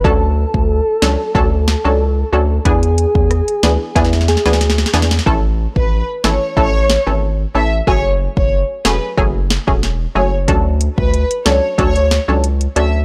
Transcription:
<<
  \new Staff \with { instrumentName = "Violin section" } { \time 4/4 \key a \major \tempo 4 = 92 r1 | r1 | r8. b'8 r16 cis''8 cis''8. r8. e''16 r16 | cis''16 r8 cis''16 r8 b'16 r4. r16 cis''16 r16 |
r8. b'8 r16 cis''8 cis''8. r8. e''16 r16 | }
  \new Staff \with { instrumentName = "Soft synth lead" } { \time 4/4 \key a \major a'1 | gis'2 e'8 gis'4 r8 | r1 | r1 |
r1 | }
  \new Staff \with { instrumentName = "Synth stab" } { \time 4/4 \key a \major <fis cis' d' a'>4. <fis cis' d' a'>8 <fis cis' d' a'>16 r8 <fis cis' d' a'>16 r8 <fis cis' d' a'>16 r16 | <e b d' gis'>4. <e b d' gis'>8 <e b d' gis'>16 r8 <e b d' gis'>16 r8 <e b d' gis'>16 r16 | <e a cis' a'>4. <e a cis' a'>8 <e a cis' a'>16 r8 <e a cis' a'>16 r8 <e a cis' a'>16 r16 | <fis a cis' gis'>4. <fis a cis' gis'>8 <fis a cis' gis'>16 r8 <fis a cis' gis'>16 r8 <fis a cis' gis'>16 r16 |
<fis cis' d' a'>4. <fis cis' d' a'>8 <fis cis' d' a'>16 r8 <fis cis' d' a'>16 r8 <fis cis' d' a'>16 r16 | }
  \new Staff \with { instrumentName = "Analog synth bass" } { \clef bass \time 4/4 \key a \major d,8. d,8 r16 cis,16 r16 d,8. cis,8. d,8 | e,8. e,8 r16 d,16 r16 e,8. d,8. e,8 | a,,8. a,,8 r16 gis,,16 r16 a,,8. gis,,8. a,,8 | fis,,8. fis,,8 r16 e,,16 r16 fis,,8. e,,8. fis,,8 |
d,8. d,8 r16 cis,16 r16 d,8. cis,8. d,8 | }
  \new DrumStaff \with { instrumentName = "Drums" } \drummode { \time 4/4 bd8. bd16 r8 sn8 bd8 sn8 r4 | <hh bd>16 hh16 hh16 bd16 <hh ss>16 hh16 <hh sn>8 <hh bd sn>32 sn32 sn32 sn32 <hh sn>32 sn32 sn32 sn32 <hh sn>32 sn32 sn32 sn32 <hh sn>32 sn32 sn32 sn32 | bd8. bd16 r8 sn8 bd8 sn8 r4 | bd8. bd16 r8 sn8 bd8 sn16 bd16 sn4 |
<hh bd>8 hh16 bd16 hh16 hh16 <hh sn>8 <hh bd>16 hh16 <hh sn>8 hh16 hh16 hh8 | }
>>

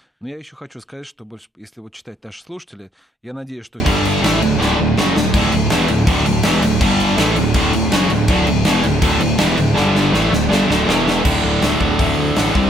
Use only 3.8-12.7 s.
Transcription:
<<
  \new Staff \with { instrumentName = "Distorted electric guitar" } { \clef bass \time 4/4 \key d \major \tempo 4 = 162 <g, d g>4 <a, e a>8 <d, a,>8 <d, a, d>8 <d, a,>8 <fis, cis fis>8 <d, a,>8 | <d, a, d>8 <d, a,>8 <e, b, e>8 <d, a,>8 <d, a, d>8 <d, a,>8 <e, b, e>8 <d, a,>8 | <g, d g>4 <a, e a>8 <d, a,>8 <d, a, d>8 <d, a,>8 <fis, cis fis>8 <d, a,>8 | <d, a, d>8 <d, a,>8 <e, b, e>8 <d, a,>8 <d, a, d>8 <d, a,>8 <e, b, e>8 <d, a,>8 |
<g, d g>4 <a, e a>8 <d, a,>8 <g, d g>8 <d, a, d>8 <e, b, e>4 | <d, a, d>4 <d, a, d>8 <d, a, d>8 <d, a, d>4 <d, a, d>8 <c g c'>8 | }
  \new Staff \with { instrumentName = "Picked electric bass" } { \clef bass \time 4/4 \key d \major g,,4 a,,8 d,,8 d,,8 d,,8 fis,,8 d,,8 | d,,8 d,,8 e,,8 d,,8 d,,8 d,,8 e,,8 d,,8 | g,,4 a,,8 d,,8 d,,8 d,,8 fis,,8 d,,8 | d,,8 d,,8 e,,8 d,,8 d,,8 d,,8 e,,8 d,,8 |
g,,4 a,,8 d,,8 g,,8 d,,8 e,,4 | d,,8 d,,8 d,,8 d,,8 d,,8 d,8 a,,8 c,8 | }
  \new DrumStaff \with { instrumentName = "Drums" } \drummode { \time 4/4 <cymc bd>8 cymc8 <cymc sn>8 cymc8 sn4 sn8 sn8 | <cymc bd>8 cymc8 <cymc sn>8 cymc8 <cymc bd>8 cymc8 <cymc sn>8 cymc8 | <cymc bd>8 cymc8 <cymc sn>8 cymc8 <cymc bd>8 cymc8 <cymc sn>8 cymc8 | <cymc bd>8 cymc8 <cymc sn>8 cymc8 <cymc bd>8 cymc8 <cymc sn>8 cymc8 |
sn8 sn8 sn8 sn8 sn8 sn8 sn8 sn8 | <cymc bd>4 <hho sn>8 bd8 <hho bd>4 <hho sn>8 bd8 | }
>>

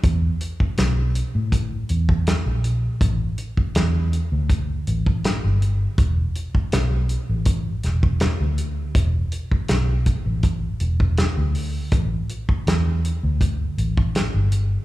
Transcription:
<<
  \new Staff \with { instrumentName = "Fingered electric bass" } { \clef bass \time 4/4 \key e \minor \tempo 4 = 81 e,8 r8 b,,8. a,8. e,8. ais,,8. | a,,8 r8 e,8. d,8. a,,8. g,,8. | e,,8 r8 b,,8. a,,8. e,,8. d,8. | e,,8 r8 b,,8. a,,8. e,,8. d,8. |
a,,8 r8 e,8. d,8. a,,8. g,,8. | }
  \new DrumStaff \with { instrumentName = "Drums" } \drummode { \time 4/4 <hh bd>8 hh16 bd16 <hh sn>8 hh8 <hh bd>8 hh16 bd16 <hh sn>8 hh8 | <hh bd>8 hh16 bd16 <hh sn>8 hh8 <hh bd>8 hh16 bd16 <hh sn>8 hh8 | <hh bd>8 hh16 bd16 <hh sn>8 hh8 <hh bd>8 <hh sn>16 bd16 <hh sn>8 hh8 | <hh bd>8 hh16 bd16 <hh sn>8 <hh bd>8 <hh bd>8 hh16 bd16 <hh sn>8 hho8 |
<hh bd>8 hh16 bd16 <hh sn>8 hh8 <hh bd>8 hh16 bd16 <hh sn>8 hh8 | }
>>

